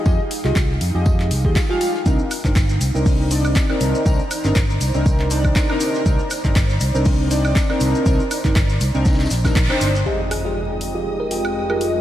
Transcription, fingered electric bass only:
X:1
M:4/4
L:1/16
Q:"Swing 16ths" 1/4=120
K:Fdor
V:1 name="Fingered electric bass" clef=bass
F,, z2 C,, C,,2 F,, F,,3 C,, E,, z4 | C,, z2 G,,, G,,,2 C,, C,,4- C,, z2 C,, z | C,, z2 G,,, G,,,2 C,, C,,4- C,, z4 | C,, z2 G,,, G,,,2 C,, C,,4- C,, z2 C,, z |
C,, z2 G,,, G,,,2 C,, C,,3 B,,,2 B,,, z G,,,2 | z16 |]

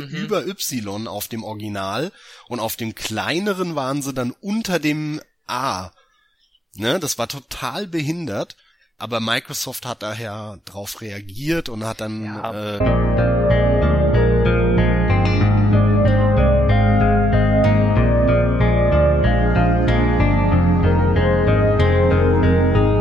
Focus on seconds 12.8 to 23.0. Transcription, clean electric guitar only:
X:1
M:4/4
L:1/16
Q:1/4=94
K:Bbmix
V:1 name="Clean electric guitar" clef=bass
B,,2 F,2 A,2 F,2 A,2 F,2 A,2 C D | A,,2 A,2 C2 A,2 C2 A,2 C2 E2 | B,,2 F,2 A,2 F,2 A,2 F,2 A,2 D2 | F,,2 E,2 A,2 E,2 A,2 E,2 A,2 E2 |]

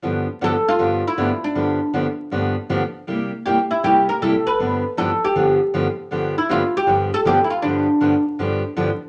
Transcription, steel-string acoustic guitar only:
X:1
M:4/4
L:1/16
Q:"Swing" 1/4=158
K:Gmix
V:1 name="Steel-string acoustic guitar"
[G,,D,F,B,DG]2 z2 [G,,D,F,B,DG] z3 [G,,D,F,B,DG]2 z2 [G,,D,F,B,DG] z3 | [G,,D,F,B,DG]2 z2 [G,,D,F,B,DG] z3 [G,,D,F,B,DG]2 z2 [G,,D,F,B,DG] z3 | [C,G,_B,EG]2 z2 [C,G,B,EG] z3 [C,G,B,EG]2 z2 [C,G,B,EG] z3 | [G,,D,F,B,DG]2 z2 [G,,D,F,B,DG] z3 [G,,D,F,B,DG]2 z2 [G,,D,F,B,DG] z3 |
[G,,D,F,B,DG]2 z2 [G,,D,F,B,DG] z3 [G,,D,F,B,DG]2 z2 [G,,D,F,B,DG] z3 | [G,,D,F,B,DG]2 z2 [G,,D,F,B,DG] z3 [G,,D,F,B,DG]2 z2 [G,,D,F,B,DG] z3 |]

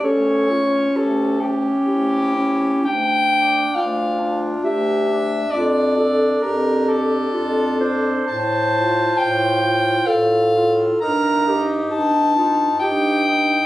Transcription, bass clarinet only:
X:1
M:3/4
L:1/8
Q:1/4=66
K:Dm
V:1 name="Bass clarinet" clef=bass
D,,2 D,,2 D,,2 | D,,2 D,,2 D,,2 | F,,2 F,,2 F,,2 | [K:Fmix] A,,2 A,,2 A,,2 |
G,,2 G,,2 G,,2 |]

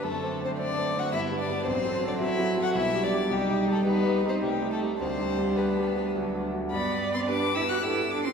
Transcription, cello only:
X:1
M:3/4
L:1/16
Q:1/4=109
K:G
V:1 name="Cello"
D,12 | F,8 G,4- | G,8 A,4 | G,8 F,2 z2 |
B,3 C D2 E F E2 D C |]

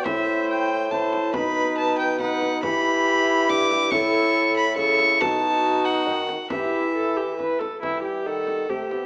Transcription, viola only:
X:1
M:3/4
L:1/8
Q:1/4=140
K:Em
V:1 name="Viola"
c4 c2 | B4 B2 | G6 | A4 A2 |
F6 | G2 A G B A | E G A2 G2 |]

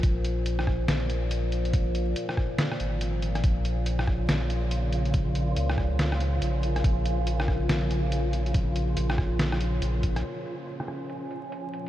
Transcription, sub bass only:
X:1
M:4/4
L:1/8
Q:"Swing 16ths" 1/4=141
K:Bbm
V:1 name="Sub bass" clef=bass
B,,,4 B,,,4- | B,,,2 z3 A,,,3 | B,,,4 B,,,4- | B,,,2 D,,4 B,,,2 |
B,,,4 B,,,4- | B,,,2 B,,,4 B,,,2 | z8 |]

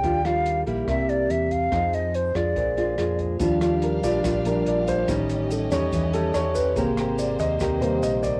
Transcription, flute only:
X:1
M:4/4
L:1/8
Q:1/4=143
K:Eb
V:1 name="Flute"
g f2 z =e d e f- | f e c d4 z | z8 | z8 |
z8 |]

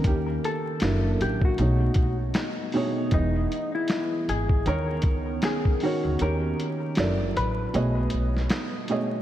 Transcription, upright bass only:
X:1
M:4/4
L:1/16
Q:"Swing 16ths" 1/4=78
K:B
V:1 name="Upright bass" clef=bass
D,,2 z2 F,,,2 =A,,,2 B,,,2 B,,,2 z4 | E,,,2 z4 G,,,2 D,,2 C,,2 z3 =D,, | D,,2 z2 F,,,2 =A,,,2 B,,,2 B,,,2 z4 |]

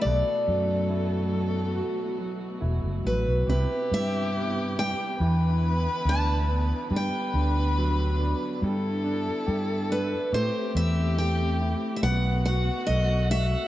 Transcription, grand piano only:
X:1
M:4/4
L:1/8
Q:1/4=70
K:Em
V:1 name="Grand piano"
B,, F, E F, F F, E F, | C, G, B, G, E, B, D B, | G, D F, D G, D G D | A, E A, E B, F A F |]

